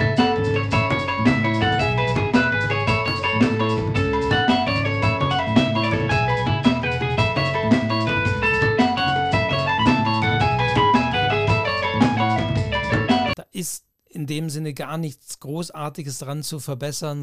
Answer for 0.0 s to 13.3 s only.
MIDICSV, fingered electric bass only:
0, 0, Header, 1, 2, 480
1, 0, Start_track
1, 0, Key_signature, 3, "major"
1, 0, Tempo, 358852
1, 963, Time_signature, 12, 3, 24, 8
1, 17836, End_track
2, 0, Start_track
2, 0, Title_t, "Fingered electric bass"
2, 0, Program_c, 0, 33
2, 5, Note_on_c, 0, 33, 105
2, 108, Note_off_c, 0, 33, 0
2, 243, Note_on_c, 0, 30, 93
2, 451, Note_off_c, 0, 30, 0
2, 484, Note_on_c, 0, 32, 89
2, 899, Note_off_c, 0, 32, 0
2, 968, Note_on_c, 0, 33, 101
2, 1070, Note_off_c, 0, 33, 0
2, 1197, Note_on_c, 0, 30, 95
2, 1511, Note_off_c, 0, 30, 0
2, 1572, Note_on_c, 0, 45, 84
2, 1672, Note_off_c, 0, 45, 0
2, 1809, Note_on_c, 0, 45, 107
2, 2118, Note_off_c, 0, 45, 0
2, 2164, Note_on_c, 0, 33, 93
2, 2371, Note_off_c, 0, 33, 0
2, 2408, Note_on_c, 0, 28, 105
2, 2509, Note_off_c, 0, 28, 0
2, 2518, Note_on_c, 0, 35, 104
2, 2728, Note_off_c, 0, 35, 0
2, 2758, Note_on_c, 0, 35, 88
2, 2864, Note_off_c, 0, 35, 0
2, 2891, Note_on_c, 0, 32, 104
2, 2991, Note_off_c, 0, 32, 0
2, 3134, Note_on_c, 0, 28, 90
2, 3337, Note_off_c, 0, 28, 0
2, 3363, Note_on_c, 0, 32, 94
2, 3778, Note_off_c, 0, 32, 0
2, 3842, Note_on_c, 0, 33, 99
2, 3945, Note_off_c, 0, 33, 0
2, 4084, Note_on_c, 0, 30, 101
2, 4394, Note_off_c, 0, 30, 0
2, 4448, Note_on_c, 0, 45, 86
2, 4549, Note_off_c, 0, 45, 0
2, 4683, Note_on_c, 0, 45, 106
2, 4994, Note_off_c, 0, 45, 0
2, 5040, Note_on_c, 0, 32, 102
2, 5249, Note_off_c, 0, 32, 0
2, 5276, Note_on_c, 0, 30, 109
2, 5382, Note_off_c, 0, 30, 0
2, 5397, Note_on_c, 0, 37, 100
2, 5606, Note_off_c, 0, 37, 0
2, 5654, Note_on_c, 0, 37, 84
2, 5752, Note_off_c, 0, 37, 0
2, 5761, Note_on_c, 0, 33, 106
2, 5865, Note_off_c, 0, 33, 0
2, 6026, Note_on_c, 0, 30, 97
2, 6223, Note_off_c, 0, 30, 0
2, 6247, Note_on_c, 0, 32, 86
2, 6661, Note_off_c, 0, 32, 0
2, 6723, Note_on_c, 0, 33, 101
2, 6826, Note_off_c, 0, 33, 0
2, 6958, Note_on_c, 0, 30, 92
2, 7271, Note_off_c, 0, 30, 0
2, 7306, Note_on_c, 0, 45, 86
2, 7417, Note_off_c, 0, 45, 0
2, 7568, Note_on_c, 0, 45, 101
2, 7877, Note_off_c, 0, 45, 0
2, 7924, Note_on_c, 0, 33, 98
2, 8131, Note_off_c, 0, 33, 0
2, 8162, Note_on_c, 0, 28, 107
2, 8266, Note_off_c, 0, 28, 0
2, 8284, Note_on_c, 0, 35, 100
2, 8491, Note_off_c, 0, 35, 0
2, 8527, Note_on_c, 0, 35, 85
2, 8628, Note_off_c, 0, 35, 0
2, 8645, Note_on_c, 0, 32, 102
2, 8747, Note_off_c, 0, 32, 0
2, 8888, Note_on_c, 0, 28, 87
2, 9093, Note_off_c, 0, 28, 0
2, 9132, Note_on_c, 0, 28, 91
2, 9543, Note_off_c, 0, 28, 0
2, 9605, Note_on_c, 0, 33, 94
2, 9707, Note_off_c, 0, 33, 0
2, 9860, Note_on_c, 0, 30, 94
2, 10164, Note_off_c, 0, 30, 0
2, 10214, Note_on_c, 0, 45, 87
2, 10313, Note_off_c, 0, 45, 0
2, 10448, Note_on_c, 0, 45, 102
2, 10757, Note_off_c, 0, 45, 0
2, 10806, Note_on_c, 0, 31, 97
2, 11012, Note_off_c, 0, 31, 0
2, 11038, Note_on_c, 0, 30, 106
2, 11144, Note_off_c, 0, 30, 0
2, 11167, Note_on_c, 0, 37, 96
2, 11373, Note_off_c, 0, 37, 0
2, 11405, Note_on_c, 0, 37, 83
2, 11507, Note_off_c, 0, 37, 0
2, 11517, Note_on_c, 0, 33, 98
2, 11623, Note_off_c, 0, 33, 0
2, 11769, Note_on_c, 0, 30, 94
2, 11974, Note_off_c, 0, 30, 0
2, 12022, Note_on_c, 0, 30, 91
2, 12430, Note_off_c, 0, 30, 0
2, 12480, Note_on_c, 0, 33, 103
2, 12585, Note_off_c, 0, 33, 0
2, 12731, Note_on_c, 0, 30, 93
2, 13039, Note_off_c, 0, 30, 0
2, 13087, Note_on_c, 0, 45, 85
2, 13189, Note_off_c, 0, 45, 0
2, 13344, Note_on_c, 0, 45, 104
2, 13646, Note_off_c, 0, 45, 0
2, 13684, Note_on_c, 0, 33, 93
2, 13891, Note_off_c, 0, 33, 0
2, 13920, Note_on_c, 0, 28, 109
2, 14025, Note_off_c, 0, 28, 0
2, 14059, Note_on_c, 0, 35, 102
2, 14259, Note_off_c, 0, 35, 0
2, 14304, Note_on_c, 0, 35, 84
2, 14380, Note_off_c, 0, 35, 0
2, 14388, Note_on_c, 0, 32, 105
2, 14498, Note_off_c, 0, 32, 0
2, 14655, Note_on_c, 0, 28, 96
2, 14857, Note_off_c, 0, 28, 0
2, 14899, Note_on_c, 0, 32, 88
2, 15307, Note_off_c, 0, 32, 0
2, 15350, Note_on_c, 0, 33, 100
2, 15459, Note_off_c, 0, 33, 0
2, 15610, Note_on_c, 0, 30, 90
2, 15918, Note_off_c, 0, 30, 0
2, 15972, Note_on_c, 0, 45, 86
2, 16071, Note_off_c, 0, 45, 0
2, 16205, Note_on_c, 0, 45, 109
2, 16515, Note_off_c, 0, 45, 0
2, 16552, Note_on_c, 0, 33, 94
2, 16763, Note_off_c, 0, 33, 0
2, 16792, Note_on_c, 0, 30, 110
2, 16899, Note_off_c, 0, 30, 0
2, 16925, Note_on_c, 0, 37, 104
2, 17131, Note_off_c, 0, 37, 0
2, 17153, Note_on_c, 0, 37, 90
2, 17260, Note_off_c, 0, 37, 0
2, 17275, Note_on_c, 0, 33, 109
2, 17381, Note_off_c, 0, 33, 0
2, 17511, Note_on_c, 0, 30, 95
2, 17722, Note_off_c, 0, 30, 0
2, 17755, Note_on_c, 0, 32, 92
2, 17836, Note_off_c, 0, 32, 0
2, 17836, End_track
0, 0, End_of_file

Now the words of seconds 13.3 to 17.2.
da ist in dem Sinne gar nichts Großartiges dran zu verbessern,